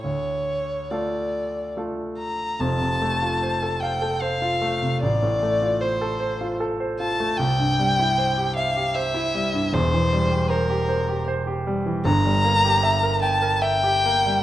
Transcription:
0.04 D2 C#5
0.91 A3 F4 A4 D5
1.77 A3 F4 A4
2.18 A#5
2.60 F1 F2 A5
2.81 C3
3.02 A3
3.22 F4
3.42 C5
3.63 A4
3.80 F5 G5
4.02 A4
4.21 C5 F5
4.42 F4
4.62 A3
4.82 C3
5.02 A1 D5
5.22 A2
5.43 A3
5.62 F4
5.81 C5
6.01 A4
6.20 C5
6.41 F4
6.60 A4
6.80 C5
7.00 F4 A5
7.20 A3
7.38 C2 G5
7.59 G2
7.79 G3
7.99 E4
8.18 C5
8.38 G4
8.56 E5 F5
8.76 G4
8.94 C5 E5
9.14 E4
9.35 G3
9.54 G2
9.73 E1 E2 C5
9.94 E3
10.12 G3
10.31 G4
10.50 A#4 C5
10.69 G4
10.89 C5
11.09 G4
11.28 C5
11.47 G4
11.67 G3
11.86 E3
12.05 G1 G2 A#5
12.25 G3
12.44 A#3
12.65 G4
12.83 E5
13.03 A#4
13.22 G5 A5
13.42 A#4
13.62 E5 G5
13.83 G4
14.06 A#3
14.26 G3

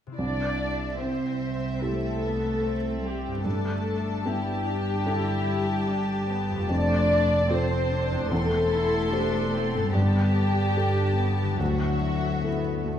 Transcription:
0.07 C3 C4
0.12 E4 G4
0.17 C2 D4 D5 E5
1.00 C4 C5
1.82 A3 C4 E4 G4 A4
2.22 B3
2.65 C4
3.04 G3 G4
3.27 G2
3.32 B3
3.36 D4
3.41 A4 A5
3.45 G1 G2 A3 D4 A4
4.26 G3 B3 E4 G4
4.66 D4
5.05 D4 E4 A4
5.86 D4
6.28 B3
6.50 F2
6.55 C4
6.59 F4
6.64 A4
6.68 F1 F2 A3 D4 D5
7.49 C4 F4 A4 C5
7.91 D4
8.11 E2
8.16 C4
8.21 G4
8.25 C5
8.30 E1 E2 A3 C4 A4 C6
8.72 E4
9.11 D4 G4 C5
9.53 C4
9.75 G2
9.79 B3
9.84 G4
9.88 A4
9.93 G1 G2 G3 B3 G4 A5
10.76 D4 G4 A4
11.17 B3
11.41 D3
11.46 D4
11.50 E4
11.55 A4
11.59 D2 F#3 A3 F#4 E5
12.43 B3 E4 A4
12.84 A3

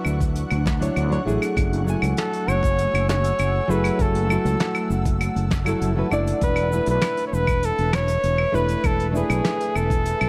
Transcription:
Already playing: F#3 D4 E4 B4 F#5 C#6 F#6
0.05 D2, claves, shaker
0.21 kick, closed hi-hat, shaker
0.36 closed hi-hat, shaker
0.51 D2, closed hi-hat, claves
0.66 kick, snare, shaker
0.79 F#3 D4 E4 C#5, closed hi-hat, shaker
0.96 D2, closed hi-hat, claves, shaker
1.09 F#3 D4 E4 C#5, closed hi-hat
1.24 A1 F#3 A3 E4 G#4, shaker
1.42 closed hi-hat, claves, shaker
1.56 F#1 A3 G#5 E6, kick, closed hi-hat, claves, shaker
1.73 closed hi-hat
1.84 F#3 A3 E4, shaker
1.90 G#5
2.02 C#2, closed hi-hat, claves, shaker
2.17 A4, snare, closed hi-hat, shaker
2.33 closed hi-hat
2.48 F#1 C#5, claves, shaker
2.63 kick, closed hi-hat, shaker
2.79 closed hi-hat, shaker
2.93 F#1, closed hi-hat, claves
3.09 C#5, snare, shaker
3.24 closed hi-hat, shaker
3.39 F#1, closed hi-hat, claves, shaker
3.68 F#1 F#3 A3 E4 G#4 B4, shaker
3.84 closed hi-hat, claves, shaker
3.99 F#1 A4 A5, kick, closed hi-hat, shaker
4.15 closed hi-hat
4.27 F#3 A3, claves
4.31 E4 F#4, shaker
4.45 C#2, closed hi-hat, shaker
4.60 snare, closed hi-hat, shaker
4.75 closed hi-hat, claves
4.90 F#1, shaker
5.05 kick, closed hi-hat, shaker
5.21 closed hi-hat, claves, shaker
5.36 F#1, closed hi-hat
5.51 kick, snare, shaker
5.65 F#3 A3 E4 A4, closed hi-hat, claves, shaker
5.81 F#1, closed hi-hat, shaker
5.96 F#3 A3 E4 B4
6.11 F#1 A3 D4 E4 D5, claves, shaker
6.27 closed hi-hat, shaker
6.41 E1 B4 E5, kick, closed hi-hat, shaker
6.56 closed hi-hat, claves
6.70 A3 D4, shaker
6.74 E4 B4
6.86 B1 B4, closed hi-hat, shaker
7.02 snare, closed hi-hat, claves, shaker
7.17 closed hi-hat
7.27 C#5
7.33 E1 B4, shaker
7.47 kick, closed hi-hat, claves, shaker
7.63 A4, closed hi-hat, shaker
7.78 E1, closed hi-hat
7.93 C#5, snare, claves, shaker
8.08 closed hi-hat, shaker
8.23 E1, closed hi-hat, shaker
8.38 claves
8.52 E1 A3 D4 E4 B4, shaker
8.68 closed hi-hat, shaker
8.84 E1 A4, kick, closed hi-hat, claves, shaker
9.00 closed hi-hat
9.09 A3 A4
9.13 D4 E4 G#4, shaker
9.17 B4
9.30 B1, closed hi-hat, claves, shaker
9.45 snare, closed hi-hat, shaker
9.60 closed hi-hat
9.75 E1 A4, claves, shaker
9.90 kick, closed hi-hat, shaker
10.05 closed hi-hat, shaker
10.21 B1, closed hi-hat, claves

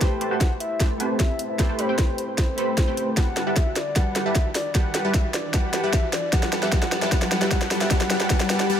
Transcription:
Already playing: riser
0.00 A3 E4 G4 B4 C5 G5 A5, kick, snare, closed hi-hat
0.21 A3 G4 B4 C5 A5, closed hi-hat
0.29 A3 E4 G4 B4 C5 F#5 A5
0.33 C5
0.41 kick, snare, closed hi-hat
0.60 E5, closed hi-hat
0.80 A3 G4 B4 C5 A5, kick, snare, closed hi-hat
0.98 A3 C4 E4 G4 B4 C5 A5 B5, closed hi-hat
1.20 E5, kick, snare, closed hi-hat
1.39 closed hi-hat
1.50 E5
1.58 A3 E4 G4 B4 C5 A5, kick, snare, closed hi-hat
1.69 A3 G4 B4 C5 A5
1.79 A3 G4 B4 C5 B5, closed hi-hat
1.87 A3 C4 E4 G4 B4 C5 G5 B5
1.98 kick, snare, closed hi-hat
2.09 C5
2.18 closed hi-hat
2.28 C5
2.38 kick, snare, closed hi-hat
2.56 A3 E4 G4 A4 B4 C5 B5, closed hi-hat
2.77 kick, snare, closed hi-hat
2.88 A3 G4 B4 C5 G5
2.97 closed hi-hat
3.17 G3 G4 B4 F#5 A5, kick, snare, closed hi-hat
3.37 G3 G4 A4 B4 F#5 A5, snare, closed hi-hat
3.47 G3 G4 B4 E5 F#5 A5
3.56 kick, snare, closed hi-hat
3.66 F#4
3.76 B4 D5, snare, closed hi-hat
3.96 G3 G4 B4 F#5 A5, kick, snare, closed hi-hat
4.16 G3 G4 A4 B4 F#5 A5, snare, closed hi-hat
4.26 G3 G4 B4 E5 F#5 A5
4.35 kick, snare, closed hi-hat
4.45 F#4
4.55 B4 D5, snare, open hi-hat
4.75 G3 G4 B4 F#5 A5, kick, snare, closed hi-hat
4.94 G3 G4 A4 B4 F#5 A5, snare, closed hi-hat
5.04 G3 G4 B4 E5 F#5 A5
5.14 kick, snare, closed hi-hat
5.24 F#4
5.34 B4 D5, snare, closed hi-hat
5.54 G3 G4 B4 F#5 A5, kick, snare, closed hi-hat
5.73 G3 G4 A4 B4 F#5 A5, snare, closed hi-hat
5.83 G3 G4 B4 E5 F#5 A5
5.93 kick, snare, closed hi-hat
6.03 F#4
6.13 B4 D5, snare, open hi-hat
6.33 G3 G4 B4 F#5 A5, kick, snare, closed hi-hat
6.43 snare
6.52 G3 G4 A4 B4 F#5 A5, snare, closed hi-hat
6.62 G3 G4 B4 E5 F#5 A5, snare
6.72 G3 B4 F#5, kick, snare, closed hi-hat
6.82 snare
6.92 G3 G4 A4 B4 F#5 A5, snare, closed hi-hat
7.02 G3 G4 B4 E5 F#5 A5, snare
7.12 G3 G4 B4 F#5 A5, kick, snare, closed hi-hat
7.22 snare
7.31 G3 G4 A4 B4 F#5 A5, snare, closed hi-hat
7.41 G3 G4 B4 E5 F#5 A5, snare
7.51 G3 G4 B4 F#5, kick, snare, closed hi-hat
7.61 snare
7.71 G3 G4 A4 B4 F#5 A5, snare, open hi-hat
7.81 G3 G4 B4 E5 F#5 A5, snare
7.91 G4 B4 F#5, kick, snare, closed hi-hat
8.01 snare
8.10 G3 G4 B4 F#5 A5, snare, closed hi-hat
8.20 snare
8.30 G3 G4 B4 F#5 A5, kick, snare, closed hi-hat
8.40 snare
8.50 G3 G4 B4 F#5 A5, snare, closed hi-hat
8.60 snare
8.70 G3 G4 B4 F#5 A5

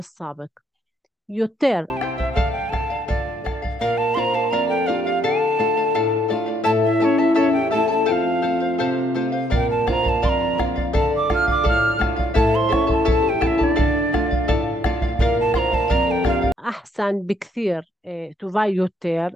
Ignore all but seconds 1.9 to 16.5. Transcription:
Already playing: C3 E4 G4 C5 G5
1.97 G5
2.01 E4 G4 C5 E5 G5, bombo rim
2.16 E4 C5 E5 G5, bombo low
2.33 D3 A4 D5 F5
2.37 F5, bombo low
2.52 G5
2.70 A4 D5 F5 A5, bombo rim, bombo low
2.90 D5 F5
3.08 F4 A4 D5 F5, bombo low
3.44 A4 D5 F5, bombo rim, bombo low
3.62 D5 F5, bombo low
3.81 A#2 A#4 D5 F5
3.98 A#4 A5
4.15 A#3 D4 F4 A#4 C5 D5 F5 C6
4.19 A#5
4.34 A#4 D5 F5 A5
4.50 F2 A#4 D5 F5 A#5
4.68 A4 G5
4.87 A#3 D4 F4 G4 A#4 D5 F5
5.04 G4 F5
5.08 D5
5.23 D3 A4 D5 F5 A5
5.59 A3 D4 F4 A4 D5 F5
5.77 D5 F5
5.95 A2 A4 D5 F5
6.28 A3 D4 F4 A4 D5 F5
6.46 D5 F5
6.64 A2 E4 A4 C#5 E5 A5
6.85 E4 E5
7.00 A3 C#4 E4 A4 C#5 E5 A5
7.18 E4 A4 E5 A5
7.35 E2 C#4 E4 A4 C#5 E5 A5
7.53 G4 G5
7.71 A3 E4 A4 E5 A5
7.75 C#4 E4
7.88 E4 A4 A5
8.06 F2 F4 A4 C5 F5 G5
8.12 F5
8.42 A3 C4 F4 A4 C5 F5
8.60 C5 F5
8.78 C3 A4 C5 F5
9.14 A3 C4 F4 A4 C5 F5
9.32 C5 F5
9.50 A#2 A#4 D5 F5, bombo low
9.55 G5
9.69 A#4 A5
9.86 A#3 D4 F4 A#4 C5 D5 F5, bombo rim, bombo low
9.91 A#5
10.02 A#4 D5 F5, bombo low
10.09 A5
10.22 F2 A#4 D5 F5 C6, bombo low
10.29 A#5
10.58 A#3 D4 F4 A#4 D5 F5, bombo rim, bombo low
10.76 D5 F5, bombo low
10.93 D3 A4 D5 F5, bombo low
10.98 A5
11.11 D5
11.16 D6
11.29 A3 D4 F4 A4 D5 F5, bombo rim, bombo low
11.34 F6
11.47 D5 F5 D6, bombo low
11.63 A2 A4 D5 F5, bombo low
11.69 F6
11.99 A3 D4 F4 A4 D5 F5, bombo rim, bombo low
12.16 D5 F5, bombo low
12.34 A2 E4 A4 C#5 E5 A5, bombo low
12.53 C5 C6
12.69 A3 C#4 E4 A4 C#5 E5 A5, bombo rim, bombo low
12.73 C#6
12.87 E4 A4 A5, bombo low
12.92 A5
13.05 E2 E4 A4 C#5 E5 A5, bombo low
13.12 A5
13.22 G4
13.29 G5
13.39 A3 C#4 E4 A4 E5 A5, bombo rim, bombo low
13.47 E5
13.58 D4 E4 A4 A5, bombo low
13.63 D5
13.76 D3 A4 D5 F5, bombo low
14.13 A3 D4 F4 A4 D5 F5, bombo rim, bombo low
14.31 D5 F5, bombo low
14.48 A2 A4 D5 F5, bombo low
14.84 A3 D4 F4 A4 D5 F5, bombo rim, bombo low
15.02 D5 F5, bombo low
15.19 A#2 A#4 D5 F5, bombo low
15.37 A#4 A5
15.54 A#3 D4 F4 A#4 C5 D5 F5 C6, bombo rim, bombo low
15.58 A#5
15.72 A#4 D5 F5 A5, bombo low
15.88 F2 A#4 D5 F5 A#5, bombo low
16.07 A4
16.11 G5
16.23 A#3 D4 F4 G4 A#4 D5 F5, bombo rim, bombo low
16.28 F5
16.41 G4 D5 F5, bombo low
16.46 F5

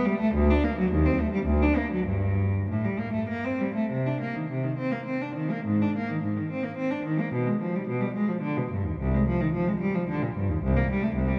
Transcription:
0.05 G3
0.20 A3
0.34 D2
0.50 D4
0.64 A#3
0.79 F#3
0.91 D#2
1.06 C4
1.20 A3
1.33 G3
1.46 D2
1.62 D4
1.77 A#3
1.93 F#3
2.06 G2
2.70 A2
2.84 G3
2.99 A#3
3.13 A3
3.29 A#3
3.44 C4
3.61 G3
3.75 A3
3.91 C3
4.06 D4
4.21 A#3
4.35 D#3
4.50 C3
4.63 D#3
4.78 C4
4.92 A#3
5.06 C4
5.21 D4
5.35 D#3
5.50 A#3
5.65 G#2
5.82 D4
5.96 A#3
6.10 D#3
6.23 G#2
6.37 D#3
6.50 C4
6.64 A#3
6.77 C4
6.91 D4
7.05 D#3
7.20 A#3
7.33 B2
7.47 G#3
7.60 F3
7.76 G3
7.88 B2
8.01 G3
8.14 G#3
8.28 F3
8.41 D3
8.57 B2
8.71 G2
8.84 D#2
8.99 C2
9.14 G#3
9.28 F3
9.41 D#3
9.53 F3
9.68 G#3
9.80 G3
9.95 F3
10.08 D3
10.22 A#2
10.36 G2
10.49 D#2
10.63 C2
10.77 A#3
10.91 G3
11.02 A3
11.15 C2
11.28 G3

